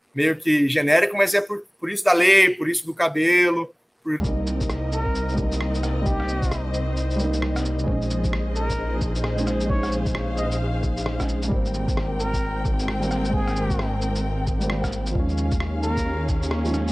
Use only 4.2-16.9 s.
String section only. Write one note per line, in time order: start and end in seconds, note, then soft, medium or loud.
4.25 7.84 C4 medium
4.25 6.04 A#4 medium
4.25 7.84 D#5 medium
6.06 7.86 C5 medium
7.88 11.48 G#4 medium
7.88 11.48 C5 medium
7.88 9.68 D#5 medium
9.70 11.50 F5 loud
11.52 15.12 C4 medium
11.52 15.12 A#4 medium
11.52 15.12 G5 loud
15.16 16.92 C#4 medium
15.16 16.92 G#4 medium
15.16 16.92 F5 medium